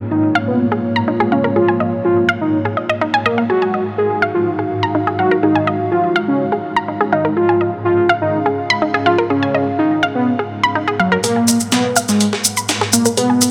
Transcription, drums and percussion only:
11.24 closed hi-hat, shaker
11.48 closed hi-hat, shaker
11.60 shaker
11.72 snare, closed hi-hat, shaker
11.96 closed hi-hat, shaker
12.09 snare, shaker
12.20 closed hi-hat, shaker
12.33 snare
12.45 closed hi-hat, shaker
12.57 shaker
12.69 snare, closed hi-hat, shaker
12.81 snare
12.93 closed hi-hat, shaker
13.05 shaker
13.17 closed hi-hat, shaker
13.41 closed hi-hat, shaker

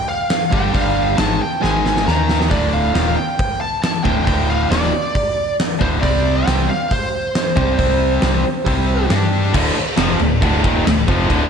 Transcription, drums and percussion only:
0.30 snare, open hi-hat
0.53 kick
0.74 kick, open hi-hat
1.18 snare, open hi-hat
1.64 snare
1.86 snare
1.96 snare
2.08 snare
2.29 snare
2.41 snare
2.51 kick, open hi-hat
2.95 snare, open hi-hat
3.39 kick, open hi-hat
3.83 snare, open hi-hat
4.05 kick
4.27 kick, open hi-hat
4.72 snare, open hi-hat
4.83 snare
5.15 kick, open hi-hat
5.60 snare, open hi-hat
5.81 kick
6.03 kick, open hi-hat
6.47 snare, open hi-hat
6.91 kick, open hi-hat
7.35 snare, open hi-hat
7.57 kick
7.79 kick, open hi-hat
8.22 snare, open hi-hat
8.66 kick, open hi-hat
9.10 snare, open hi-hat
9.54 kick, crash
9.76 crash
9.97 snare, crash
10.19 crash
10.42 kick, crash
10.64 kick, crash
10.87 snare, crash
11.08 kick, crash
11.30 kick, crash

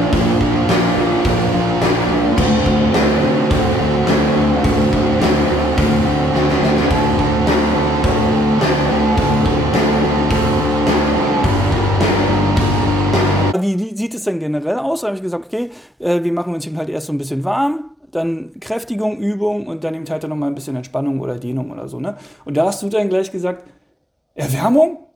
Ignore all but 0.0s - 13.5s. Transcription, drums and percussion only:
0.13 kick, open hi-hat
0.41 kick
0.69 snare, open hi-hat
1.25 kick, open hi-hat
1.82 snare, open hi-hat
2.38 kick, crash
2.66 kick
2.94 snare, open hi-hat
3.51 kick, open hi-hat
4.07 snare, open hi-hat
4.64 kick, open hi-hat
4.93 kick
5.22 snare, open hi-hat
5.78 kick, open hi-hat
6.34 snare
6.49 snare
6.63 snare
6.77 snare
6.91 kick, open hi-hat
7.19 kick
7.47 snare, open hi-hat
8.04 kick, open hi-hat
8.61 snare, open hi-hat
9.18 kick, open hi-hat
9.46 kick
9.74 snare, open hi-hat
10.31 kick, open hi-hat
10.87 snare, open hi-hat
11.44 kick, open hi-hat
11.72 kick
12.01 snare, open hi-hat
12.57 kick, open hi-hat
13.13 snare, open hi-hat

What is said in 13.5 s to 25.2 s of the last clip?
Oder wie, wie, sieht es denn generell aus? Da habe ich gesagt, okay, äh, wir machen uns eben halt erst so ein bisschen warm, dann Kräftigung, Übung und dann eben halt dann nochmal ein bisschen Entspannung oder Dehnung oder so. Ne? Und da hast du dann gleich gesagt, Erwärmung?